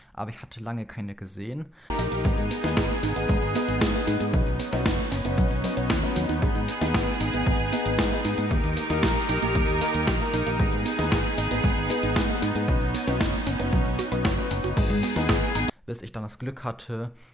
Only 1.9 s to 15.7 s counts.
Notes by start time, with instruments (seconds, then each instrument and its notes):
Already playing: string section D#3 D#4 G4 A#4, grand piano A#3 D#4 G4 A#4
1.99 fingered electric bass A#1, synth arpeggio sound D#4, open hi-hat
2.12 fingered electric bass A#1, synth arpeggio sound A#3, closed hi-hat
2.25 fingered electric bass G#1, synth arpeggio sound G#3, grand piano B3 D#4 G#4 B4, string section B3 G#4, kick, closed hi-hat
2.38 fingered electric bass G#2, closed hi-hat
2.51 synth arpeggio sound B3, open hi-hat
2.64 fingered electric bass D#2, grand piano B3 D#4 G#4 B4, synth arpeggio sound D#4, snare, closed hi-hat
2.77 fingered electric bass G#1, synth arpeggio sound G#4, kick, snare, closed hi-hat
2.90 closed hi-hat
3.03 fingered electric bass G#1, synth arpeggio sound D#4, open hi-hat
3.16 fingered electric bass G#1, grand piano B3 D#4 G#4 B4, synth arpeggio sound B3, closed hi-hat
3.29 fingered electric bass G#1, synth arpeggio sound G#3, kick, closed hi-hat
3.42 fingered electric bass G#1, closed hi-hat
3.55 synth arpeggio sound B3, grand piano B3 D#4 G#4 B4, open hi-hat
3.68 fingered electric bass G#1, synth arpeggio sound D#4, closed hi-hat
3.81 fingered electric bass G#2, synth arpeggio sound G#4, kick, snare, closed hi-hat
3.94 grand piano B3 D#4 G#4 B4, closed hi-hat
4.07 fingered electric bass G#2, synth arpeggio sound D#4, open hi-hat
4.20 fingered electric bass G#2, synth arpeggio sound B3, closed hi-hat
4.33 fingered electric bass B1, synth arpeggio sound F#3, string section B3 C#4 D#4, grand piano C#4 D#4 F#4 B4, kick, closed hi-hat
4.47 fingered electric bass B1, closed hi-hat
4.59 synth arpeggio sound B3, open hi-hat
4.73 fingered electric bass B1, synth arpeggio sound C#4, grand piano C#4 D#4 F#4 B4, snare, closed hi-hat
4.86 fingered electric bass F#1, synth arpeggio sound D#4, kick, snare, closed hi-hat
4.99 closed hi-hat
5.12 fingered electric bass F#1, synth arpeggio sound C#4, open hi-hat
5.25 fingered electric bass F#1, synth arpeggio sound B3, grand piano C#4 D#4 F#4 B4, closed hi-hat
5.38 fingered electric bass B1, synth arpeggio sound F#3, kick, closed hi-hat
5.51 fingered electric bass B1, closed hi-hat
5.64 synth arpeggio sound F#3, grand piano C#4 D#4 F#4 B4, open hi-hat
5.77 fingered electric bass B1, synth arpeggio sound C#5, closed hi-hat
5.90 fingered electric bass D#2, synth arpeggio sound C#4, kick, snare, closed hi-hat
6.03 grand piano C#4 D#4 F#4 B4, closed hi-hat
6.16 fingered electric bass D#2, synth arpeggio sound F#3, open hi-hat
6.29 fingered electric bass D#2, synth arpeggio sound D#4, closed hi-hat
6.42 fingered electric bass G#1, synth arpeggio sound G#3, grand piano B3 D#4 G#4 B4, string section G#4, kick, closed hi-hat
6.55 fingered electric bass G#2, closed hi-hat
6.68 synth arpeggio sound B3, open hi-hat
6.81 fingered electric bass D#2, grand piano B3 D#4 G#4 B4, synth arpeggio sound D#4, snare, closed hi-hat
6.94 fingered electric bass G#1, synth arpeggio sound G#4, kick, snare, closed hi-hat
7.07 closed hi-hat
7.20 fingered electric bass G#1, synth arpeggio sound D#4, open hi-hat
7.33 fingered electric bass G#1, synth arpeggio sound B3, grand piano B3 D#4 G#4 B4, closed hi-hat
7.46 fingered electric bass G#1, synth arpeggio sound G#3, kick, closed hi-hat
7.59 fingered electric bass G#1, closed hi-hat
7.73 synth arpeggio sound B3, grand piano B3 D#4 G#4 B4, open hi-hat
7.86 fingered electric bass G#1, synth arpeggio sound D#4, closed hi-hat
7.99 fingered electric bass G#2, synth arpeggio sound G#4, kick, snare, closed hi-hat
8.12 grand piano B3 D#4 G#4 B4, closed hi-hat
8.25 fingered electric bass G#2, synth arpeggio sound D#4, open hi-hat
8.38 fingered electric bass G#2, synth arpeggio sound B3, closed hi-hat
8.51 fingered electric bass D#2, string section D#3 G4 A#4, synth arpeggio sound G3, grand piano A#3 D#4 G4 A#4, kick, closed hi-hat
8.64 fingered electric bass D#2, closed hi-hat
8.77 synth arpeggio sound A#3, open hi-hat
8.90 fingered electric bass D#2, grand piano A#3 D#4 G4 A#4, synth arpeggio sound D#4, snare, closed hi-hat
9.03 fingered electric bass A#1, synth arpeggio sound G4, kick, snare, closed hi-hat
9.16 closed hi-hat
9.29 fingered electric bass A#1, synth arpeggio sound D#4, open hi-hat
9.42 fingered electric bass A#1, grand piano A#3 D#4 G4 A#4, synth arpeggio sound A#3, closed hi-hat
9.55 fingered electric bass D#2, synth arpeggio sound G3, kick, closed hi-hat
9.68 fingered electric bass D#2, closed hi-hat
9.81 synth arpeggio sound A#3, grand piano A#3 D#4 G4 A#4, open hi-hat
9.94 fingered electric bass D#2, synth arpeggio sound D#4, closed hi-hat
10.07 fingered electric bass A#1, synth arpeggio sound G4, kick, snare, closed hi-hat
10.20 grand piano A#3 D#4 G4 A#4, closed hi-hat
10.34 fingered electric bass A#1, synth arpeggio sound D#4, open hi-hat
10.47 fingered electric bass A#1, synth arpeggio sound A#3, closed hi-hat
10.59 fingered electric bass G#1, synth arpeggio sound G#3, grand piano B3 D#4 G#4 B4, string section B3 G#4, kick, closed hi-hat
10.73 fingered electric bass G#2, closed hi-hat
10.86 synth arpeggio sound B3, open hi-hat
10.98 fingered electric bass D#2, grand piano B3 D#4 G#4 B4, synth arpeggio sound D#4, snare, closed hi-hat
11.12 fingered electric bass G#1, synth arpeggio sound G#4, kick, snare, closed hi-hat
11.25 closed hi-hat
11.38 fingered electric bass G#1, synth arpeggio sound D#4, open hi-hat
11.51 fingered electric bass G#1, grand piano B3 D#4 G#4 B4, synth arpeggio sound B3, closed hi-hat
11.64 fingered electric bass G#1, synth arpeggio sound G#3, kick, closed hi-hat
11.77 fingered electric bass G#1, closed hi-hat
11.90 grand piano B3 D#4 G#4 B4, synth arpeggio sound B3, open hi-hat
12.03 fingered electric bass G#1, synth arpeggio sound D#4, closed hi-hat
12.16 fingered electric bass G#2, synth arpeggio sound G#4, kick, snare, closed hi-hat
12.29 grand piano B3 D#4 G#4 B4, closed hi-hat
12.42 fingered electric bass G#2, synth arpeggio sound D#4, open hi-hat
12.55 fingered electric bass G#2, synth arpeggio sound B3, closed hi-hat
12.68 fingered electric bass B1, synth arpeggio sound F#3, string section C#4, grand piano C#4 D#4 F#4 B4, kick, closed hi-hat
12.81 fingered electric bass B1, closed hi-hat
12.94 synth arpeggio sound B3, open hi-hat
13.07 fingered electric bass B1, grand piano C#4 D#4 F#4 B4, synth arpeggio sound C#4, snare, closed hi-hat
13.20 fingered electric bass F#1, synth arpeggio sound D#4, kick, snare, closed hi-hat
13.34 closed hi-hat
13.47 fingered electric bass F#1, synth arpeggio sound C#4, open hi-hat
13.60 fingered electric bass F#1, synth arpeggio sound B3, grand piano C#4 D#4 F#4 B4, closed hi-hat
13.73 fingered electric bass B1, synth arpeggio sound F#3, kick, closed hi-hat
13.86 fingered electric bass B1, closed hi-hat
13.99 synth arpeggio sound F#4, open hi-hat
14.12 fingered electric bass B1, grand piano C#4 D#4 F#4 B4, synth arpeggio sound B4, closed hi-hat
14.25 fingered electric bass F#1, synth arpeggio sound F#4, kick, snare, closed hi-hat
14.38 grand piano C#4 D#4 F#4 B4, closed hi-hat
14.51 fingered electric bass F#1, synth arpeggio sound C#4, open hi-hat
14.64 fingered electric bass F#1, synth arpeggio sound F#4, closed hi-hat
14.77 fingered electric bass G#1, synth arpeggio sound G#3, string section B3 G#4, grand piano B3 D#4 G#4 B4, kick, closed hi-hat, crash
14.90 fingered electric bass G#2, closed hi-hat, high conga
15.03 synth arpeggio sound B3, open hi-hat
15.16 fingered electric bass D#2, grand piano B3 D#4 G#4 B4, synth arpeggio sound D#4, snare, closed hi-hat
15.29 fingered electric bass G#1, synth arpeggio sound G#4, kick, snare, closed hi-hat
15.42 closed hi-hat
15.55 fingered electric bass G#1, synth arpeggio sound D#4, open hi-hat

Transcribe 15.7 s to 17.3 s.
bis ich dann das Glück hatte,